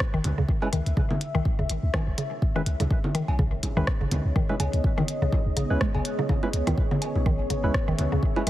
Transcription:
0.00 8.49 B3 medium
0.00 8.49 G#4 medium
0.00 8.49 C#5 medium
0.00 3.21 E5 medium
0.00 kick loud
0.00 cross-stick loud
0.14 0.20 G#1 medium
0.14 0.19 D#3 loud
0.24 0.33 C#2 medium
0.24 closed hi-hat medium
0.24 low bongo soft
0.24 low conga medium
0.38 0.45 C#2 medium
0.38 0.41 C#3 medium
0.49 kick loud
0.62 0.68 G#3 medium
0.62 0.68 C#4 medium
0.62 0.68 E4 medium
0.62 0.68 B4 medium
0.62 cowbell medium
0.73 0.81 C#2 medium
0.73 0.79 D#3 loud
0.73 closed hi-hat medium
0.86 0.93 C#2 medium
0.86 closed hi-hat soft
0.97 1.01 C#3 medium
0.97 kick loud
1.11 low bongo soft
1.11 low conga medium
1.21 closed hi-hat medium
1.35 1.41 B1 medium
1.35 1.40 D#3 loud
1.45 kick loud
1.59 1.66 C#2 loud
1.59 1.62 C#3 medium
1.70 1.78 G#1 medium
1.70 closed hi-hat medium
1.83 1.90 C#2 loud
1.94 2.00 D#3 loud
1.94 kick loud
1.94 cross-stick loud
1.94 cowbell medium
1.94 low bongo soft
2.07 2.14 B1 medium
2.18 2.22 C#3 medium
2.18 closed hi-hat medium
2.42 kick loud
2.56 2.61 D#3 loud
2.56 2.62 G#3 medium
2.56 2.62 C#4 medium
2.56 2.62 E4 medium
2.56 2.62 B4 medium
2.66 2.75 C#2 loud
2.66 closed hi-hat medium
2.80 2.87 C#2 medium
2.80 2.83 C#3 medium
2.80 closed hi-hat soft
2.80 low bongo soft
2.91 kick loud
3.04 low conga medium
3.15 3.21 D#3 loud
3.15 7.08 D#5 medium
3.15 closed hi-hat medium
3.28 3.54 B1 medium
3.28 cowbell medium
3.39 3.43 C#3 medium
3.39 kick loud
3.52 3.59 G#1 medium
3.63 kick medium
3.63 closed hi-hat medium
3.63 low bongo soft
3.77 3.83 C#2 loud
3.77 3.82 D#3 loud
3.77 3.86 G#3 medium
3.77 3.86 C#4 medium
3.77 3.86 E4 medium
3.77 3.86 B4 loud
3.87 kick loud
3.87 cross-stick loud
4.01 4.08 G#1 medium
4.01 4.04 C#3 medium
4.11 4.20 C#2 medium
4.11 closed hi-hat medium
4.11 low conga medium
4.25 4.32 C#2 medium
4.36 4.42 D#3 loud
4.36 kick loud
4.49 4.55 G#3 medium
4.49 4.55 C#4 medium
4.49 4.55 E4 medium
4.49 4.55 B4 medium
4.49 low bongo soft
4.60 4.68 C#2 loud
4.60 4.64 C#3 medium
4.60 closed hi-hat medium
4.60 cowbell medium
4.73 4.80 C#2 medium
4.73 closed hi-hat soft
4.84 kick loud
4.98 5.03 D#3 loud
4.98 low conga medium
5.08 closed hi-hat medium
5.22 5.29 B1 medium
5.22 5.25 C#3 medium
5.32 kick loud
5.32 low bongo soft
5.46 5.53 C#2 loud
5.57 5.65 G#1 medium
5.57 5.67 C#3 medium
5.57 closed hi-hat medium
5.70 5.77 C#2 loud
5.70 5.80 G#3 loud
5.70 5.80 C#4 medium
5.70 5.80 E4 medium
5.70 5.80 B4 loud
5.81 5.85 G#3 medium
5.81 kick loud
5.81 cross-stick loud
5.95 6.01 B1 medium
5.95 5.98 C#3 medium
5.95 cowbell medium
6.05 closed hi-hat medium
6.19 6.22 C#3 medium
6.19 low bongo soft
6.29 6.33 C#3 medium
6.29 kick loud
6.29 low bongo soft
6.43 6.49 G#3 medium
6.43 6.49 C#4 medium
6.43 6.49 E4 medium
6.43 6.49 B4 medium
6.43 high bongo medium
6.53 6.62 C#2 loud
6.53 closed hi-hat medium
6.67 6.74 C#2 medium
6.67 6.72 D#3 loud
6.67 closed hi-hat soft
6.67 high bongo medium
6.78 kick loud
6.91 6.94 C#3 medium
6.91 low conga medium
7.02 8.49 E5 medium
7.02 closed hi-hat medium
7.02 cowbell medium
7.15 7.41 B1 loud
7.15 low bongo soft
7.26 7.33 D#3 loud
7.26 kick loud
7.39 7.46 G#1 medium
7.50 7.54 C#3 medium
7.50 kick medium
7.50 closed hi-hat medium
7.64 7.70 C#2 loud
7.64 7.73 G#3 medium
7.64 7.73 C#4 medium
7.64 7.73 E4 medium
7.64 7.73 B4 loud
7.74 kick loud
7.74 cross-stick loud
7.88 7.95 G#1 medium
7.88 7.93 D#3 loud
7.99 8.07 C#2 medium
7.99 closed hi-hat medium
7.99 low bongo soft
7.99 low conga medium
8.12 8.19 C#2 medium
8.12 8.15 C#3 medium
8.23 kick loud
8.36 8.42 G#3 medium
8.36 8.42 C#4 medium
8.36 8.42 E4 medium
8.36 8.42 B4 medium
8.36 cowbell medium
8.36 high bongo medium

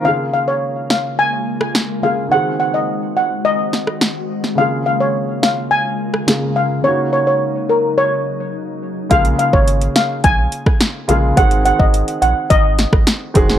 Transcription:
0.03 1.98 C#3 medium
0.03 2.29 C#3 medium
0.03 6.80 G#3 medium
0.03 1.99 A#3 medium
0.03 2.29 A#3 medium
0.03 2.29 F4 medium
0.03 2.00 F4 medium
0.03 0.15 F5 medium
0.08 2.01 G#4 medium
0.34 0.44 F5 medium
0.48 0.58 C#5 medium
0.90 1.00 F5 medium
0.90 snare loud
1.19 1.59 G#5 loud
1.61 cross-stick loud
1.75 snare loud
2.02 2.31 C#3 soft
2.02 2.31 A#3 soft
2.02 2.32 F4 soft
2.02 2.32 G#4 medium
2.02 2.13 F5 medium
2.29 4.53 D#3 medium
2.29 4.56 D#3 medium
2.29 4.54 C4 medium
2.29 4.56 C4 medium
2.29 4.56 F#4 medium
2.29 4.54 F#4 medium
2.29 2.42 F#5 medium
2.34 4.55 G#4 medium
2.60 2.70 F#5 medium
2.74 2.84 D#5 medium
3.17 3.27 F#5 medium
3.45 3.85 D#5 loud
3.73 snare medium
3.87 cross-stick medium
4.01 snare loud
4.44 snare medium
4.55 6.23 C#3 medium
4.55 6.82 C#3 medium
4.55 6.24 A#3 medium
4.55 9.07 A#3 medium
4.55 6.82 F4 medium
4.55 6.25 F4 medium
4.55 4.68 F5 medium
4.61 6.26 G#4 medium
4.86 4.96 F5 medium
5.00 5.10 C#5 medium
5.43 5.53 F5 medium
5.43 snare loud
5.71 6.11 G#5 medium
6.14 cross-stick medium
6.26 6.80 C#3 medium
6.26 6.82 A#3 medium
6.26 6.85 F4 medium
6.26 6.85 G#4 medium
6.26 snare loud
6.56 6.66 F5 medium
6.82 9.05 C#3 medium
6.82 9.09 C#3 medium
6.82 9.09 F#3 medium
6.82 9.06 A#3 medium
6.82 9.09 D#4 medium
6.82 9.07 D#4 medium
6.82 6.94 C#5 medium
6.87 9.08 F#4 medium
7.13 7.23 C#5 medium
7.27 7.37 C#5 medium
7.69 7.79 A#4 medium
7.98 8.38 C#5 loud
9.10 9.35 A#1 loud
9.10 10.16 C#3 medium
9.10 10.16 G#3 medium
9.10 10.16 A#3 medium
9.10 10.17 F4 medium
9.10 10.17 G#4 medium
9.10 9.21 F5 loud
9.10 kick loud
9.10 closed hi-hat medium
9.25 closed hi-hat medium
9.39 9.49 F5 medium
9.39 closed hi-hat medium
9.53 9.89 G#1 medium
9.53 9.63 C#5 medium
9.53 kick medium
9.68 closed hi-hat medium
9.81 closed hi-hat medium
9.96 10.06 F5 medium
9.96 snare loud
9.96 closed hi-hat medium
10.24 10.48 A#1 loud
10.24 10.64 G#5 loud
10.24 kick loud
10.24 closed hi-hat medium
10.52 closed hi-hat medium
10.66 kick loud
10.66 cross-stick loud
10.81 snare loud
10.81 closed hi-hat medium
11.08 11.33 A#1 medium
11.08 11.35 C#3 medium
11.08 11.35 G#3 medium
11.08 11.35 A#3 medium
11.08 11.36 F4 medium
11.08 11.36 G#4 medium
11.08 11.19 F5 medium
11.08 closed hi-hat medium
11.36 11.73 G#1 loud
11.36 12.42 D#3 medium
11.36 12.43 G#3 medium
11.36 12.43 C4 medium
11.36 12.43 F#4 medium
11.36 12.44 G#4 medium
11.36 11.47 F#5 loud
11.36 kick loud
11.36 closed hi-hat medium
11.51 closed hi-hat medium
11.65 11.76 F#5 medium
11.65 closed hi-hat medium
11.79 12.03 G#1 loud
11.79 11.90 D#5 medium
11.79 kick medium
11.94 closed hi-hat medium
12.08 closed hi-hat medium
12.22 12.34 A#1 medium
12.22 12.32 F#5 medium
12.22 closed hi-hat medium
12.50 12.86 G#1 loud
12.50 12.90 D#5 loud
12.50 kick loud
12.50 closed hi-hat medium
12.79 snare medium
12.79 closed hi-hat medium
12.93 13.05 G#1 medium
12.93 kick loud
12.93 cross-stick loud
13.07 snare loud
13.07 closed hi-hat medium
13.34 13.58 F1 loud
13.34 13.58 D#3 medium
13.34 13.58 G#3 medium
13.34 13.58 C4 medium
13.34 13.58 F#4 medium
13.34 13.58 G#4 loud
13.34 kick loud
13.34 closed hi-hat medium
13.49 snare medium

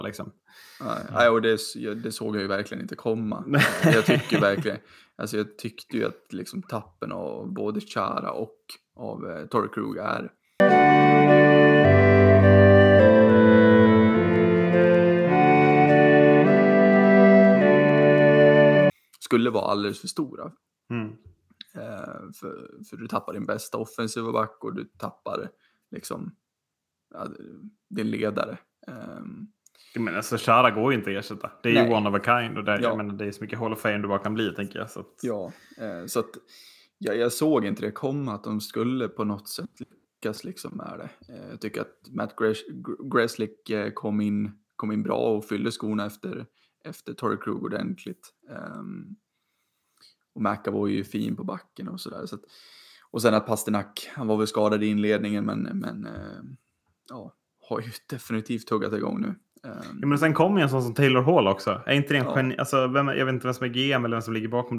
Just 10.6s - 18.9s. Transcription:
10.60 10.70 G3 medium
10.60 10.71 B3 medium
10.60 10.71 G4 medium
10.69 11.85 D3 medium
10.69 11.27 A3 medium
10.69 11.26 F#4 medium
10.69 11.26 F#5 loud
11.27 11.85 A3 medium
11.27 11.85 F#4 medium
11.27 11.86 D5 medium
11.84 13.01 G2 medium
11.84 12.40 B3 medium
11.84 12.40 G4 medium
11.84 12.41 E5 medium
12.40 13.00 B3 medium
12.40 13.01 G4 medium
12.40 13.01 D5 loud
12.98 14.16 A2 medium
12.98 14.13 A3 medium
12.98 14.16 E4 medium
12.98 13.30 C5 medium
13.29 13.88 B4 medium
13.86 14.44 A4 medium
14.14 15.29 F3 medium
14.14 14.70 A3 medium
14.14 14.72 F4 medium
14.71 15.08 A3 medium
14.71 15.31 F4 medium
14.71 15.25 C5 medium
15.29 16.45 D3 medium
15.29 15.82 A3 medium
15.29 15.87 F#4 medium
15.29 15.86 F#5 medium
15.87 16.46 A3 soft
15.87 16.45 F#4 medium
15.87 16.44 D5 medium
16.44 17.59 G3 medium
16.44 17.61 B3 medium
16.44 17.60 G4 soft
16.44 17.01 E5 medium
17.01 17.63 E5 medium
17.60 18.90 D3 medium
17.60 18.12 A3 soft
17.60 18.90 F#4 soft
17.60 18.90 D5 medium
18.19 18.79 A3 medium
18.78 18.90 F#3 medium

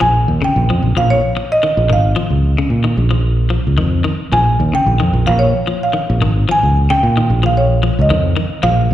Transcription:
0.00 0.25 A#1 medium
0.00 0.21 F3 medium
0.00 0.44 G#5 loud
0.28 0.41 D#2 loud
0.42 0.63 C#3 medium
0.42 0.94 G5 loud
0.56 0.68 A#1 medium
0.70 0.81 F2 medium
0.70 0.91 F3 medium
0.82 0.95 A#1 medium
0.97 1.20 A#1 medium
0.97 1.18 F3 medium
0.97 1.03 F5 medium
1.10 1.53 C#5 medium
1.37 muted clean electric guitar stroke medium
1.52 1.88 D#5 medium
1.63 1.84 D#3 medium
1.77 1.88 A#1 medium
1.90 2.13 G#1 loud
1.90 2.11 D#3 medium
1.90 2.95 F5 medium
2.16 2.37 F3 medium
2.30 2.54 C#2 medium
2.58 2.79 C#3 medium
2.70 2.99 A#2 medium
2.84 3.05 D#3 medium
2.97 3.57 A#1 loud
3.11 3.32 F3 medium
3.50 3.72 F3 medium
3.67 3.77 C#2 medium
3.78 4.02 F2 medium
3.78 3.99 D#3 medium
4.04 4.26 D#3 medium
4.32 4.56 A#1 medium
4.32 4.54 F3 medium
4.32 4.71 G#5 loud
4.60 4.72 D#2 medium
4.73 4.95 C#3 medium
4.73 5.25 G5 loud
4.86 4.99 A#1 medium
5.00 5.12 F2 medium
5.00 5.21 D#3 medium
5.13 5.26 A#1 medium
5.27 5.52 A#1 loud
5.27 5.49 F3 medium
5.27 5.33 F5 medium
5.39 5.78 C#5 medium
5.67 5.88 F3 medium
5.83 6.19 F5 medium
5.93 6.15 D#3 medium
6.10 6.20 A#1 loud
6.21 6.45 G#1 loud
6.21 6.42 D#3 medium
6.49 6.69 F3 medium
6.49 6.93 G#5 loud
6.63 6.87 C#2 medium
6.90 7.11 C#3 medium
6.90 7.40 G5 loud
7.03 7.31 A#2 medium
7.17 7.38 D#3 medium
7.30 7.89 A#1 medium
7.43 7.64 F3 medium
7.43 7.51 F5 medium
7.57 7.95 C#5 medium
7.83 8.04 F3 medium
7.99 8.09 C#2 medium
7.99 8.36 D#5 medium
8.10 8.34 F2 medium
8.10 8.31 D#3 medium
8.37 8.58 D#3 medium
8.63 8.87 A#1 loud
8.63 8.84 F3 medium
8.63 8.94 F5 loud
8.91 8.94 D#2 loud

